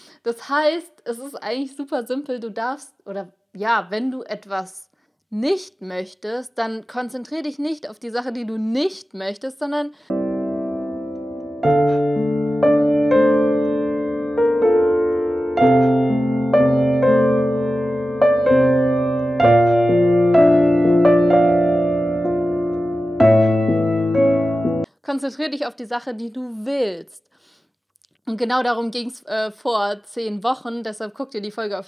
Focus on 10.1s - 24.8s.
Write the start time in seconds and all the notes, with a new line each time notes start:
Already playing: C3 G3 C4 E4 G4 C5 D5 E5
11.63 D3 A4 F5
12.15 A3
12.63 D4 D5
13.11 A3 C5
14.37 A#4
14.62 F4 A4
15.57 C3 F5
15.62 A4
16.09 A3
16.53 D5
16.59 C3
17.02 C5
17.07 A3
18.22 D5
18.46 C5
18.50 C3
19.40 A#2 F5
19.45 D5
19.89 F3
20.34 D4 E5
20.85 F3
21.05 D5
21.30 D5 F5
22.25 F4
23.20 A2 C#5 E5
23.69 E3
24.14 C#4 C#5
24.65 E3